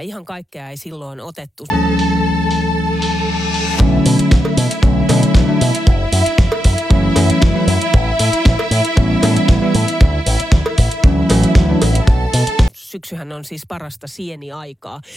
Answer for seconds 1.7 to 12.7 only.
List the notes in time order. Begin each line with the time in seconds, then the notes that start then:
Already playing: A4 A5
1.72 D2 E3 F#3 A3 C#4
1.99 open hi-hat
2.51 open hi-hat
2.76 reverse cymbal
3.02 open hi-hat
3.54 open hi-hat
3.78 B1 D3 F#3 A3 C#4 E4 E5, kick, closed hi-hat
4.06 B2, open hi-hat
4.19 muted picked electric bass stroke, closed hi-hat
4.31 B1, kick, snare, closed hi-hat
4.45 cowbell
4.57 B2, open hi-hat
4.71 closed hi-hat
4.82 B1 D3 F#3 A3 C#4, kick, closed hi-hat
5.08 B2 D3 F#3 A3 C#4, snare, open hi-hat, cowbell
5.23 muted picked electric bass stroke, closed hi-hat
5.34 B1 D3 F#3 A3 D4, kick, snare, closed hi-hat
5.48 D3 F#3 A3 D4
5.61 B2, open hi-hat
5.75 closed hi-hat
5.87 F#1, kick, closed hi-hat
6.12 F#2, open hi-hat
6.26 muted picked electric bass stroke, closed hi-hat
6.38 F#1, kick, snare, closed hi-hat
6.52 cowbell
6.64 F#2, kick, open hi-hat
6.78 closed hi-hat
6.90 F#1 E3 F#3 A3 C#4, kick, closed hi-hat
7.15 F#2 E3 F#3 A3 C#4, snare, open hi-hat, cowbell
7.30 muted picked electric bass stroke, closed hi-hat
7.41 F#1 E3 F#3 A3 E4, kick, snare, closed hi-hat
7.55 E3 F#3 A3 E4
7.67 F#2, open hi-hat
7.81 closed hi-hat
7.94 A1, kick, closed hi-hat
8.19 A2, open hi-hat
8.33 muted picked electric bass stroke, closed hi-hat
8.45 A1, kick, snare, closed hi-hat
8.59 cowbell
8.71 A2, open hi-hat
8.85 closed hi-hat
8.96 A1 E3 G3 B3 C#4, kick, closed hi-hat
9.22 A2 E3 G3 B3 C#4, snare, open hi-hat, cowbell
9.36 muted picked electric bass stroke, closed hi-hat
9.48 A1 E3 G3 B3 E4, kick, snare, closed hi-hat
9.62 E3 G3 B3 E4
9.74 A2, open hi-hat
9.88 closed hi-hat
10.01 D2, kick, closed hi-hat
10.26 A1, open hi-hat
10.40 closed hi-hat
10.52 D2, kick, snare, closed hi-hat
10.66 cowbell
10.78 A1, kick, open hi-hat
10.91 closed hi-hat
11.03 D2 E3 F#3 A3 C#4, kick, closed hi-hat
11.29 A1 E3 F#3 A3 C#4, snare, open hi-hat, cowbell
11.43 muted picked electric bass stroke, closed hi-hat
11.55 D2 E3 F#3 A3 D4, kick, snare, closed hi-hat
11.69 E3 F#3 A3 D4
11.82 A1, open hi-hat, cowbell
11.95 closed hi-hat
12.07 B1 A4 A5, kick, closed hi-hat
12.33 B2, open hi-hat
12.47 muted picked electric bass stroke, closed hi-hat
12.59 B1, kick, snare, closed hi-hat